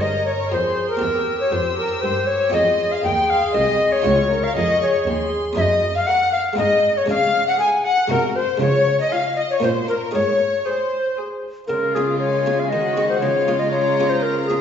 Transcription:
Already playing: F4 G#4
0.00 G2 A#4 D#5 A#5
0.25 C#5
0.50 F2 G#4 C5 C6
0.90 A#4
0.97 C4 G4
1.01 E2 G4 E6
1.40 C#5
1.52 F2 C5
1.77 A#4
2.02 G2 C5
2.27 C#5
2.50 C4 F4 G#4 D#5 C6
2.54 F2
2.92 F5
3.04 D#2 G5 C6
3.30 F5
3.54 C2 D#5
3.92 C#5
4.02 C#2 C#4 F4 G#4 C#6
4.06 C#2
4.31 A#4
4.44 F5
4.56 F2 G#4 D#5 C#6
4.81 C#5
5.06 D#2 G#4 C6
5.53 F#2 C#4 D#4 A#4 D#5 E5
5.57 F#2
5.61 D#5
5.95 F5
6.07 A#4 F#5 C#6
6.32 F5
6.53 G#3 C4 D#4 C6
6.58 G#2 G#4 D#5
6.97 C#5
7.06 C#3 G#3 C#4 G#4 F5
7.10 C#3
7.48 F#5
7.59 G#4 G#5
7.84 F#5
8.08 C3 G#3 D#4 F#4 A#4 G#5
8.12 C3
8.36 C5
8.57 C#3 G#3 C#4 F4 C#5
8.62 C#3 C#5
9.00 D#5
9.10 F4 F5 G#5
9.36 D#5
9.51 C#5
9.60 A#2 A#3 C#4 F4 C5 C#6
9.64 A#2 C5
9.88 A#4
10.11 G#2 D#4 G#4 C#5
10.66 G#4 C5 D#6
11.17 G#4 D#6
11.67 C#3 F4 A#4
11.72 G#3
11.95 C#4 F4 G#4
12.19 C#5 G#5
12.46 C#4 F4 G#4
12.59 F5
12.69 D#3 F#4 D#5 F#5
12.97 C4 F#4 G#4
13.09 C5
13.20 C#3 F4 C#5 F5
13.48 C#4 F4 G#4
13.59 D#5
13.71 C#5 A#5
14.00 C#4 F4 G#4
14.10 C5
14.23 A#4
14.47 C#4 F4 G#4
14.51 G#4

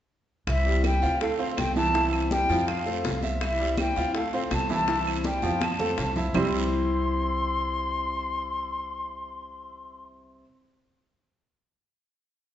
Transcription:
0.47 C2 C3 E3 G3 C4 E4 E5, high bongo, high conga, long guiro, claves
0.66 G3 G4, high conga
0.84 E3 G3 C4 E4 G5, high bongo, high conga, short guiro, claves
1.02 D2 E3 G3 C4 E4 F4 F5, high conga, short guiro
1.21 A3 A4 F5, muted steel-string acoustic guitar stroke, high bongo, high conga, long guiro
1.38 A3 C4 F4 C5 F5, high conga
1.57 C2 D3 A3 C4 F4 G5, high bongo, low bongo, high conga, short guiro, claves
1.76 E3 E4 A5, high conga, short guiro
1.94 C3 E3 G3 C4 E4, high bongo, high conga, long guiro
2.13 high bongo, high conga, claves
2.31 E3 G3 C4 E4 G4 G5, high bongo, high conga, short guiro
2.49 F2 E3 F3 G3 C4 E4 F4, high bongo, high conga, short guiro
2.68 F5, muted steel-string acoustic guitar stroke, high bongo, high conga, long guiro, claves
2.86 F3 A3 C4 F4 A4, high bongo, high conga
3.04 C2 F3 A3 C4 F4, high bongo, low bongo, high conga, short guiro
3.23 E5, high conga, short guiro
3.41 C3 E3 G3 C4 E4 E5, high bongo, high conga, long guiro, claves
3.60 G3 G4, high conga
3.77 E3 G3 C4 E4 G5, high bongo, high conga, short guiro, claves
3.96 D2 E3 G3 C4 E4 F4 F5, high conga, short guiro
4.15 A3 A4 F5, muted steel-string acoustic guitar stroke, high bongo, high conga
4.33 A3 C4 F4 C5 F5, high conga
4.51 C2 D3 A3 C4 F4 A5, high bongo, low bongo, high conga, short guiro, claves
4.69 E3 E4 A5, high conga, short guiro
4.88 C3 E3 G3 C4 E4, high bongo, high conga, long guiro
5.06 high bongo, high conga, claves
5.24 E3 G3 C4 E4 G4 G5, high bongo, high conga, short guiro
5.42 F2 E3 F3 G3 C4 E4 F4, high bongo, high conga, short guiro
5.61 A5, muted steel-string acoustic guitar stroke, high bongo, high conga, long guiro, claves
5.79 F3 A3 C4 F4 A4, high bongo, low conga
5.98 C2 F3 A3 C4 F4, high bongo, low bongo, short guiro
6.16 E4 E5, low conga, short guiro
6.34 C2 C3 E3 G3 C4 E4 G4 C5 C6, low bongo, low conga, long guiro, claves
6.38 E4

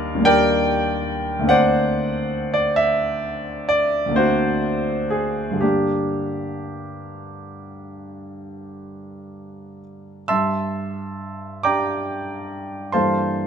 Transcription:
Already playing: D#2 G3 A#3 D4 A#4 D5 D#5 F5
0.15 D#2 G3
0.20 A#3 D4
0.25 A#4 D5 G5
1.39 D2 D3
1.44 A#3 C4
1.49 D4 C5 D5 F#5
2.54 D5
2.76 E5
3.69 D5
4.06 D2 D3
4.11 A#3 C4
4.16 D4 F#4 C5
5.10 G#4
5.50 G2 D3
5.55 G3
5.61 A#3 D4 G4
10.28 G2 E5 A5 C6 E6
11.63 D4 G4 D5 G5 A#5 D6
12.92 G2 E3 A#3 D4 A4 C5 F5 A5 C6

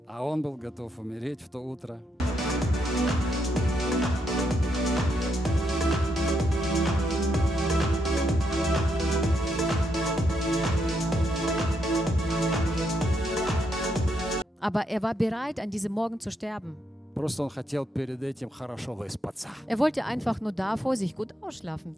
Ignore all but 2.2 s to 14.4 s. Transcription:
Already playing: B1 D3 F#3 A3 B3 F#4, downlifter
2.26 cabasa
2.38 B1 B3 D4 F#4 A4 D5, open hi-hat
2.50 cross-stick, closed hi-hat, cabasa
2.62 kick, closed hi-hat, cabasa
2.73 B1 B3 D4 F#4 A4 D5, cabasa
2.85 open hi-hat
2.97 closed hi-hat, cabasa
3.09 kick, clap, closed hi-hat, cabasa
3.21 B1 B3 D4 F#4 A4 C#5, cabasa
3.33 open hi-hat
3.44 closed hi-hat, cabasa
3.56 B1 B3 D4 F#4 A4 D5, kick, closed hi-hat, cabasa
3.68 cabasa
3.80 open hi-hat
3.92 B1 B3 D4 F#4 A4 E5, cross-stick, closed hi-hat, cabasa
4.03 kick, clap, closed hi-hat, cabasa
4.15 cabasa
4.27 B1 B3 D4 F#4 A4 D5, open hi-hat
4.39 cross-stick, closed hi-hat, cabasa
4.51 kick, closed hi-hat, cabasa
4.62 B1 B3 D4 F#4 A4 D5, cabasa
4.74 clap, open hi-hat
4.86 closed hi-hat, cabasa
4.98 kick, clap, closed hi-hat, cabasa
5.10 B1 B3 D4 F#4 A4 C#5, cabasa
5.22 open hi-hat
5.34 closed hi-hat, cabasa
5.45 C#2 C#3 E3 G3 E4 G4 C#5, kick, closed hi-hat, cabasa
5.57 cabasa
5.69 open hi-hat
5.81 C#2 E4 G4 E5, cross-stick, closed hi-hat, cabasa
5.92 kick, clap, closed hi-hat, cabasa
6.04 cabasa
6.16 C#2 E4 G4 C#5, open hi-hat
6.28 cross-stick, closed hi-hat, cabasa
6.40 kick, closed hi-hat, cabasa
6.51 C#2 E4 G4 C#5, cabasa
6.63 open hi-hat
6.75 closed hi-hat, cabasa
6.87 kick, clap, closed hi-hat, cabasa
6.99 C#2 E4 G4 B4, cabasa
7.11 open hi-hat
7.22 closed hi-hat, cabasa
7.34 C#2 E4 G4 C#5, kick, closed hi-hat, cabasa
7.46 cabasa
7.58 open hi-hat
7.70 C#2 E4 G4 E5, cross-stick, closed hi-hat, cabasa
7.81 kick, clap, closed hi-hat, cabasa
7.93 cabasa
8.05 C#2 E4 G4 C#5, open hi-hat
8.17 cross-stick, closed hi-hat, cabasa
8.29 kick, closed hi-hat, cabasa
8.41 C#2 E4 G4 C#5, closed hi-hat, cabasa
8.52 clap, open hi-hat
8.64 C#2 E4 G4 E5, closed hi-hat, cabasa
8.76 kick, clap, closed hi-hat, cabasa
8.88 cabasa
8.99 C#2 E4 G4 B4, open hi-hat
9.12 closed hi-hat, cabasa
9.23 A1 C#3 E3 A3 E4 A4 C#5, kick, closed hi-hat, cabasa
9.35 cabasa
9.47 open hi-hat
9.59 A1 E4 A4 E5, cross-stick, closed hi-hat, cabasa
9.70 kick, clap, closed hi-hat, cabasa
9.82 cabasa
9.94 A1 E4 A4 C#5, open hi-hat
10.06 cross-stick, closed hi-hat, cabasa
10.18 kick, closed hi-hat, cabasa
10.29 A1 E4 A4 C#5, cabasa
10.41 open hi-hat
10.53 closed hi-hat, cabasa
10.65 kick, clap, closed hi-hat, cabasa
10.77 A1 E4 A4 B4, cabasa
10.89 open hi-hat
11.01 closed hi-hat, cabasa
11.12 A1 E4 A4 C#5, kick, closed hi-hat, cabasa
11.24 cabasa
11.36 open hi-hat
11.47 A1 E4 A4 E5, cross-stick, closed hi-hat, cabasa
11.59 kick, clap, closed hi-hat, cabasa
11.71 cabasa
11.83 A1 E4 A4 C#5, open hi-hat
11.95 cross-stick, closed hi-hat, cabasa
12.07 kick, closed hi-hat, cabasa
12.18 A1 E4 A4 C#5, cabasa
12.30 clap, open hi-hat
12.42 closed hi-hat, cabasa
12.54 kick, clap, closed hi-hat, cabasa
12.66 A1 E4 A4 B4, cabasa
12.78 open hi-hat
12.89 closed hi-hat, cabasa
13.01 F#1 C#3 F#3 F#4 A4 C#5, kick, closed hi-hat, cabasa
13.13 cabasa
13.25 open hi-hat
13.37 F#1 F#4 A4 E5, cross-stick, closed hi-hat, cabasa
13.48 kick, clap, closed hi-hat, cabasa
13.60 cabasa
13.72 F#1 F#4 A4 C#5, open hi-hat
13.84 cross-stick, closed hi-hat, cabasa
13.96 kick, closed hi-hat, cabasa
14.07 F#1 F#4 A4 C#5, cabasa
14.19 open hi-hat
14.31 closed hi-hat, cabasa

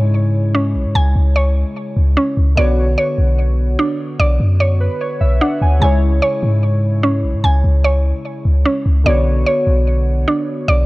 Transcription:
Already playing: G#2 C#3 G#3 E4 C#5 G#5
0.55 C#4
0.75 B1
0.85 G#2
0.95 C#2 G#5
1.16 C#2
1.36 C#5
1.97 C#2
2.17 C#4
2.37 C#2
2.55 B1 D3 B3 F#4 D5
2.61 C#5
2.98 C#5
3.18 B1
3.79 D4
4.20 B1 D5
4.40 F#2
4.60 C#5
4.80 B4
5.01 C#5
5.21 B1 E5
5.41 D4 F#5
5.61 D2 G#5
5.79 C#2 C#3 G#3 E4 G#5
5.84 C#5
6.22 C#5
6.43 G#2
7.03 C#4
7.24 B1
7.34 G#2
7.44 C#2 G#5
7.64 C#2
7.84 C#5
8.45 C#2
8.66 C#4
8.86 C#2
9.04 B1 D3 B3 F#4 D5
9.09 C#5
9.46 C#5
9.67 B1
10.28 D4
10.68 B1 D5

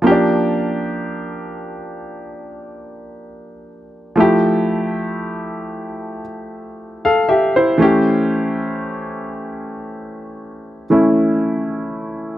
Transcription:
0.02 F3 A#3 C#4
0.07 G4
0.12 D4
4.16 F3 A3 E4
4.20 G4
7.05 A4 F5
7.29 G4 E5
7.56 E4 C5
7.78 E3 A3 C#4
7.82 G4
10.90 E3 A3 C#4 E4

